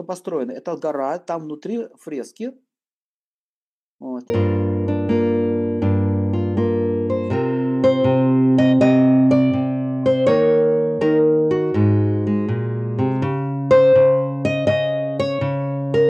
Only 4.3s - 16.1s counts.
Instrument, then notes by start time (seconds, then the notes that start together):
nylon-string guitar
Already playing: A#3 A#4
4.34 G2 D4 F4
4.88 D4
5.09 A#3 F4
5.82 G2 D4
6.33 F4
6.57 A#3 F4
7.10 C5
7.30 C3 C4 F4 A#4
7.84 C5
8.04 C3
8.58 D#5
8.81 C3 D#5
9.31 D5
9.53 C3
10.06 C5
10.27 D#3 A#3 A#4 C#5
11.01 D#3 A#4
11.51 F#4
11.74 G#2 G#3
12.27 G#3
12.48 A#2
12.99 C3
13.22 C#3
13.71 C5
13.95 C#3
14.45 D#5
14.67 C#3 D#5
15.20 C#5
15.41 C#3
15.94 A#4